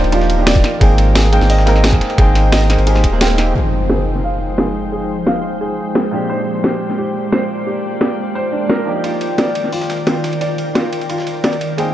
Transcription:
Already playing: F3 A#3 D4 D#4 F4 G4 A#4 C5 D5 G5
0.04 D#1, ride
0.12 F3 A#3 D4 D#4 F4 G4, closed hi-hat, ride
0.21 snare
0.30 closed hi-hat, ride
0.37 F3 A#3 D4 D#4 G4
0.47 D5, snare, closed hi-hat, ride
0.56 kick, ride
0.64 snare, closed hi-hat, ride
0.80 G#1 G#3 A#3 C4 D#4 G#4 C5 G5, kick, closed hi-hat, ride
0.98 closed hi-hat, ride
1.15 G#4, snare, closed hi-hat, ride
1.32 G#3 A#3 C4 D#4 G5, closed hi-hat, ride
1.41 G#1, snare
1.50 D#5, closed hi-hat, open hi-hat
1.58 snare
1.65 G#3 A#3 C4 D#4 A#4, snare, closed hi-hat, ride
1.76 snare
1.84 G#4, snare, closed hi-hat, ride
1.93 kick, snare
2.01 snare, closed hi-hat, ride
2.10 ride
2.17 G#1 G#3 A#3 C4 D#4 G#4 G5, kick, closed hi-hat, ride
2.35 snare, closed hi-hat, ride
2.52 D#5, snare, closed hi-hat, ride
2.69 G#3 A#3 C4 D#4 A#4, snare, closed hi-hat, ride
2.78 G#1, ride
2.86 G#3 A#3 C4 D#4 G4 G#4, closed hi-hat, ride
2.95 snare
3.04 D#1, kick, closed hi-hat, ride
3.12 G#3 A#3 C4 D#4 G#4
3.20 G#3 A#3 C4 D#4 G#4 G5, snare, closed hi-hat, ride
3.30 ride
3.37 G#3 A#3 C4 D#4 G4, snare, closed hi-hat, ride
3.54 F3 G#3 D#4 G#4 C5 G5, impact
3.90 G#4, snare
4.16 snare
4.24 F5
4.58 G#4, snare
4.92 G#4
5.27 F5, snare
5.61 G#4
5.95 G#4, snare
6.11 A#2 F3 G#3 A#3 C4 D4 F4 G4 D5
6.30 C5
6.64 G4, snare
6.90 snare
6.98 G4
7.32 C5, snare
7.67 G4
8.01 G4, snare
8.35 C5
8.52 D4
8.70 A#4, snare
8.85 D#3 F3 A#3 D4 D#4 G4 A#4
9.04 F4, ride
9.21 ride
9.38 D5, snare, ride
9.55 ride
9.64 snare
9.72 F4, open hi-hat
9.81 snare
9.90 snare, ride
10.07 F4, snare, ride
10.24 snare, ride
10.33 ride
10.41 D5, ride
10.58 ride
10.75 F4, snare, ride
10.93 ride
11.01 ride
11.09 F4, ride
11.18 snare
11.27 ride
11.44 D5, snare, ride
11.53 ride
11.61 ride
11.77 G#3 A#3 C4 D#4 G#4 A#4 C5 G5, ride

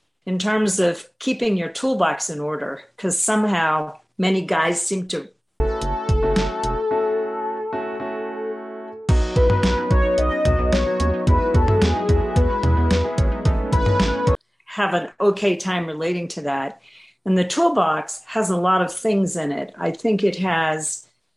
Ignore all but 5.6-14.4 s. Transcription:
Already playing: A3 C#4 E4 F#4 A4
5.82 F#1, closed hi-hat
6.09 F#1, kick, closed hi-hat
6.23 F#1 A3 C#4 E4 F#4
6.36 F#1, snare, closed hi-hat
6.63 E1, closed hi-hat
6.91 A3 C#4 E4 F#4
7.73 A3 C#4 E4 F#4
8.00 A3 C#4 E4 F#4
9.09 B1 F#3 B3 D#4 F#4, kick, closed hi-hat, crash
9.36 B1 E4 B4, kick, closed hi-hat
9.50 F#3 B3 D#4 F#4, mid tom
9.63 B1, snare, closed hi-hat
9.77 C#4
9.91 B1 F#3 B3 D#4 F#4 C#5, kick, closed hi-hat
10.18 B1 B3 D#5, closed hi-hat
10.32 C#4
10.45 B1 F#3 B3 D#4 F#4, closed hi-hat, mid tom
10.59 B1 B3
10.73 B1 B3 C#5, snare, closed hi-hat
10.86 F#3 B3 D#4 F#4
11.00 D#2 C#4, closed hi-hat
11.13 D#4
11.27 E2 G#3 B3 E4 F#4 B4, kick, closed hi-hat
11.54 E2 F#4 A4, kick, closed hi-hat
11.68 G#3 B3 E4 F#4, mid tom
11.82 E2 G#4, snare, closed hi-hat
11.95 D#4
12.09 E2 G#3 B3 E4 F#4, kick, closed hi-hat
12.36 E2 B3 B4, kick, closed hi-hat
12.50 C#4
12.63 E2 G#3 B3 E4 G#4, closed hi-hat, mid tom
12.77 E2 B3
12.91 E2 B3, snare, closed hi-hat
13.04 G#3 B3 E4 G#4
13.18 G#1 C#4, kick, closed hi-hat
13.32 D#4
13.45 A1 A3 B3 C#4 D#4 E4 A4, kick, closed hi-hat
13.72 A1 E4 B4, kick, closed hi-hat
13.86 B3 C#4 D#4 E4 A4, mid tom
14.00 A1, snare, closed hi-hat
14.13 C#4
14.27 A1 B3 C#4 D#4 E4 A4 C#5, kick, closed hi-hat

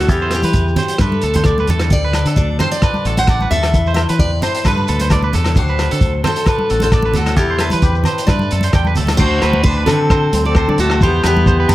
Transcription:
0.09 E2 E3 E4 G4, kick, closed hi-hat, shekere
0.21 C5, shekere
0.31 G4, cross-stick, closed hi-hat, shekere
0.43 E3 B4, closed hi-hat, high conga, shekere
0.53 E2 E3, kick, closed hi-hat, shekere
0.68 shekere
0.76 F#3 C5, closed hi-hat, low conga, shekere
0.88 closed hi-hat, shekere
0.98 G2 G3 A3 D4 A4 B4, kick, cross-stick, closed hi-hat, shekere
1.12 high conga, shekere
1.21 D2 A4, closed hi-hat, shekere
1.34 C5, closed hi-hat, high conga, low conga
1.44 G3 D4 D5, kick, cross-stick, closed hi-hat, shekere
1.58 B4, high conga, shekere
1.67 E2 A3 A4, closed hi-hat, low conga, shekere
1.79 cross-stick, closed hi-hat, shekere
1.90 D2 D3 C4 D5, kick, closed hi-hat, shekere
2.05 B4
2.13 cross-stick, closed hi-hat, low agogo, shekere
2.25 D3 A4, closed hi-hat, shekere
2.36 D2 F#3 D4 D5, kick, closed hi-hat, shekere
2.59 C4 C5, cross-stick, closed hi-hat, low conga, low agogo, shekere
2.71 D5, closed hi-hat, shekere
2.82 D4 B4, kick, cross-stick, closed hi-hat, low agogo, shekere
2.94 high conga, shekere
3.05 A1 A2 F#4 A4, closed hi-hat, shekere
3.17 C5 F#5, closed hi-hat, high conga
3.27 D5, kick, cross-stick, closed hi-hat, low agogo, shekere
3.41 B4, high conga, shekere
3.51 D#2 D4 A4 E5, closed hi-hat, low conga, shekere
3.63 cross-stick, closed hi-hat, low agogo, shekere
3.73 E2 E3 E4, kick, closed hi-hat, shekere
3.86 C5, shekere
3.94 E5, cross-stick, closed hi-hat, low agogo
4.09 E3 B4, closed hi-hat, shekere
4.19 E2 C4 D5, kick, closed hi-hat, shekere
4.42 E4 C5, closed hi-hat, low conga, low agogo, shekere
4.54 closed hi-hat, shekere
4.64 G2 A3 D4 A4 B4, muted clean electric guitar stroke, kick, cross-stick, closed hi-hat, low agogo, shekere
4.77 high conga, shekere
4.88 D2 A4, closed hi-hat, shekere
4.99 C5, closed hi-hat, high conga
5.10 B2 D5, kick, cross-stick, closed hi-hat, low agogo, shekere
5.22 B4, high conga, shekere
5.33 E2 C3 A4, closed hi-hat, low conga, shekere
5.44 cross-stick, closed hi-hat, low agogo, shekere
5.56 D2 D3 F#3 C4 D4 F#4 C5, kick, closed hi-hat, shekere
5.68 B4, shekere
5.79 cross-stick, closed hi-hat, low agogo, shekere
5.91 D3 A4, closed hi-hat, shekere
6.01 D2 F#3, kick, closed hi-hat, shekere
6.24 C4 A4 C5, cross-stick, closed hi-hat, low conga, low agogo, shekere
6.36 closed hi-hat, shekere
6.46 D4 B4, kick, cross-stick, closed hi-hat, low agogo, shekere
6.59 high conga
6.69 A1 A2 F#4 A4, closed hi-hat, shekere
6.80 A4 C5, closed hi-hat, high conga
6.92 C3 D5, kick, cross-stick, closed hi-hat, low agogo, shekere
7.02 B4, high conga, shekere
7.14 D2 D3 F#4 A4, closed hi-hat, low conga, shekere
7.26 cross-stick, closed hi-hat, low agogo, shekere
7.36 E2 E3 E4 G4, kick, closed hi-hat, shekere
7.51 C5
7.59 B4, cross-stick, closed hi-hat, low agogo, shekere
7.70 E3 B4, closed hi-hat, high conga, shekere
7.82 E2 C4 G4, kick, closed hi-hat, shekere
7.95 shekere
8.04 C5, muted clean electric guitar stroke, closed hi-hat, low conga, low agogo, shekere
8.18 closed hi-hat, shekere
8.27 G2 A3 B4 D5, muted clean electric guitar stroke, kick, cross-stick, closed hi-hat, low agogo, shekere
8.39 high conga, shekere
8.51 F#2 A4, closed hi-hat, shekere
8.61 C5, closed hi-hat, high conga, shekere
8.73 E2 G3 D4 G5, kick, cross-stick, closed hi-hat, low agogo, shekere
8.85 B4, high conga, shekere
8.95 D2 A3 A4, closed hi-hat, low conga, shekere
9.07 cross-stick, closed hi-hat, high conga, low agogo, shekere
9.17 D2 D3 F#3 C4 F#4 C5, kick, crash, shekere
9.21 D4 F#4
9.42 D2 B4, muted clean electric guitar stroke, cross-stick, closed hi-hat, low agogo, shekere
9.53 high conga
9.63 C4 D4 B4 C5, kick, shekere
9.78 B4
9.86 D3 F#3 D4 A4, cross-stick, closed hi-hat, low conga, low agogo, shekere
9.90 C4
10.10 C5, kick, cross-stick, low agogo, shekere
10.33 D2 C4, closed hi-hat, high conga, shekere
10.45 C4 A4 D5
10.55 A2 D4 C5, kick, cross-stick, low agogo, shekere
10.68 D3 D5, high conga
10.78 D2 A3 C4 F#4 A4, closed hi-hat, shekere
10.90 cross-stick, low agogo
11.01 E2 E3 B3 E4 G4 C5, kick, shekere
11.24 E2 B3 E4 G4 B4, cross-stick, closed hi-hat, low agogo, shekere
11.37 high conga
11.46 C5, muted clean electric guitar stroke, kick, shekere
11.60 B4
11.68 F#2 F#3, closed hi-hat, low conga, low agogo, shekere

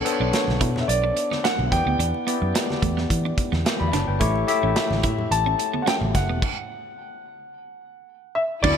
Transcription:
Already playing: B3 D4 A4 C#5
0.05 B3 D4 A4 C5, muted clean electric guitar stroke, closed hi-hat
0.12 C#5
0.20 B1 D4
0.33 C#5, snare, closed hi-hat, muted conga
0.48 B1, snare, muted conga, high conga
0.61 B2 E4, kick, closed hi-hat
0.76 snare, low conga
0.81 E5
0.88 B1 D5, closed hi-hat
1.04 D4
1.16 muted clean electric guitar stroke, closed hi-hat
1.31 B3, snare, high conga
1.44 D4 F#5, snare, closed hi-hat, muted conga
1.59 B1, muted clean electric guitar stroke, high conga
1.71 E2 B3 E4 G4 D5 G5, kick, snare, closed hi-hat, high conga
1.86 D2 B3
1.99 E2 D4, closed hi-hat, low conga
2.14 muted conga
2.27 B3 E4 G4 D5, closed hi-hat
2.42 F#2, muted clean electric guitar stroke
2.55 muted clean electric guitar stroke, snare, closed hi-hat
2.70 snare, high conga
2.82 E2 A3, kick, closed hi-hat
2.97 B3, snare, low conga
3.10 E3, kick, closed hi-hat
3.25 D4, muted conga
3.38 muted clean electric guitar stroke, kick, closed hi-hat
3.52 E2 B3, snare, high conga
3.65 B4 G5, snare, closed hi-hat
3.80 E2 D5 B5, high conga
3.92 F#1 D4 C#5 A5, snare, closed hi-hat, high conga
4.08 G1 B4 G5
4.20 A1 A3 E4 G4 C#5, kick, closed hi-hat, muted conga, low conga
4.36 muted conga
4.47 A3 E4 G4 E5, muted clean electric guitar stroke, closed hi-hat
4.63 A1 C#4
4.76 E5, snare, closed hi-hat, muted conga
4.91 A1, snare, muted conga, high conga
5.03 A2 E4, kick, closed hi-hat
5.18 low conga
5.31 A1 A5, closed hi-hat, muted conga
5.46 C#4, muted conga
5.59 muted clean electric guitar stroke, closed hi-hat
5.74 B3, high conga
5.82 F#5
5.86 C#4 G5, snare, closed hi-hat, muted conga
6.01 A1, muted clean electric guitar stroke, high conga
6.14 F#1 F#5, kick, snare, closed hi-hat, high conga
6.29 E1 B3
6.42 kick, crash
8.35 E5
8.63 D2 D3 F#3 A3 B3 D4 E4 F#4 D5, kick, crash, low conga

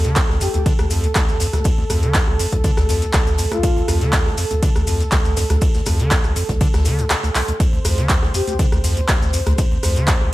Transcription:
Already playing: D2 A4
0.04 D3, snare, closed hi-hat, maracas
0.16 D2, kick, snare, clap, closed hi-hat, ride, maracas
0.29 C2 D2, cross-stick, snare
0.41 F2 G4, closed hi-hat, open hi-hat, maracas
0.54 D2 E2 G4, closed hi-hat, maracas
0.66 D3, kick, closed hi-hat, ride, maracas
0.79 D2, cross-stick, maracas
0.90 F2, closed hi-hat, open hi-hat, maracas
1.03 D2, closed hi-hat, maracas
1.15 D2, kick, cross-stick, snare, clap, closed hi-hat, ride, maracas
1.28 D2, maracas
1.40 F2, snare, closed hi-hat, open hi-hat, maracas
1.53 D2, cross-stick, snare, closed hi-hat, maracas
1.64 D2, kick, closed hi-hat, ride, maracas
1.78 D2
1.90 D2 F2, cross-stick, closed hi-hat, open hi-hat, maracas
2.03 D3, closed hi-hat, maracas
2.14 D2, kick, snare, clap, closed hi-hat, ride, maracas
2.28 C2 D2, cross-stick
2.39 F2, closed hi-hat, open hi-hat, maracas
2.52 D2 E2, kick, closed hi-hat, maracas
2.64 D3, kick, closed hi-hat, ride, maracas
2.77 D2, cross-stick, snare, maracas
2.89 F2, snare, closed hi-hat, open hi-hat, maracas
3.02 D2, closed hi-hat, maracas
3.13 D2, kick, cross-stick, snare, clap, closed hi-hat, ride, maracas
3.26 D2, closed hi-hat, maracas
3.38 F2, closed hi-hat, open hi-hat, maracas
3.52 D2 F4, cross-stick, closed hi-hat, maracas
3.63 D2, kick, closed hi-hat, ride, maracas
3.76 D2, closed hi-hat
3.88 D2 F2, cross-stick, closed hi-hat, open hi-hat, maracas
4.01 D3, snare, closed hi-hat, maracas
4.13 D2, kick, snare, clap, closed hi-hat, ride, maracas
4.26 C2 D2, cross-stick, snare
4.37 F2, closed hi-hat, open hi-hat, maracas
4.51 D2 E2, closed hi-hat, maracas
4.62 D3, kick, closed hi-hat, ride, maracas
4.76 D2, cross-stick, maracas
4.87 F2, closed hi-hat, open hi-hat, maracas
5.00 D2, closed hi-hat, maracas
5.11 D2, kick, cross-stick, snare, clap, closed hi-hat, ride, maracas
5.25 D2, maracas
5.37 F2, snare, closed hi-hat, open hi-hat, maracas
5.50 D2, cross-stick, snare, closed hi-hat, maracas
5.61 D2, kick, closed hi-hat, ride, maracas
5.74 D2, snare, maracas
5.86 D2 F2, cross-stick, closed hi-hat, open hi-hat, maracas
6.00 D3, closed hi-hat, maracas
6.11 D2, kick, snare, clap, closed hi-hat, ride, maracas
6.24 C2 D2, cross-stick, maracas
6.36 F2, closed hi-hat, open hi-hat, maracas
6.48 D2 E2, kick, snare, closed hi-hat, maracas
6.60 D3, kick, closed hi-hat, ride, maracas
6.74 D2, cross-stick, snare, maracas
6.85 D3, snare, closed hi-hat, open hi-hat, maracas
6.99 G2, closed hi-hat, maracas
7.10 D2, cross-stick, snare, clap, closed hi-hat, ride, maracas
7.23 D2, closed hi-hat, maracas
7.35 C2, clap, closed hi-hat, open hi-hat, maracas
7.48 D2, closed hi-hat, maracas
7.60 D2 C5, kick, closed hi-hat, ride, maracas
7.73 D2, closed hi-hat
7.85 D2 F2, cross-stick, closed hi-hat, open hi-hat, maracas
7.97 D3, snare, closed hi-hat, maracas
8.09 D2, kick, snare, clap, closed hi-hat, ride, maracas
8.22 C2 D2, cross-stick, snare
8.34 F2 G4, closed hi-hat, open hi-hat, maracas
8.47 D2 G4, closed hi-hat, maracas
8.59 D3, kick, closed hi-hat, ride, maracas
8.72 D2, cross-stick, maracas
8.84 F2, closed hi-hat, open hi-hat, maracas
8.97 D2, closed hi-hat, maracas
9.08 D2, kick, cross-stick, snare, clap, closed hi-hat, ride, maracas
9.22 D2, maracas
9.33 F2, snare, closed hi-hat, open hi-hat, maracas
9.46 D2, cross-stick, snare, closed hi-hat, maracas
9.58 D2, kick, closed hi-hat, ride, maracas
9.71 D2
9.83 D2 F2, cross-stick, closed hi-hat, open hi-hat, maracas
9.96 D3, closed hi-hat, maracas
10.07 D2, kick, snare, clap, closed hi-hat, ride, maracas
10.21 C2 D2, cross-stick

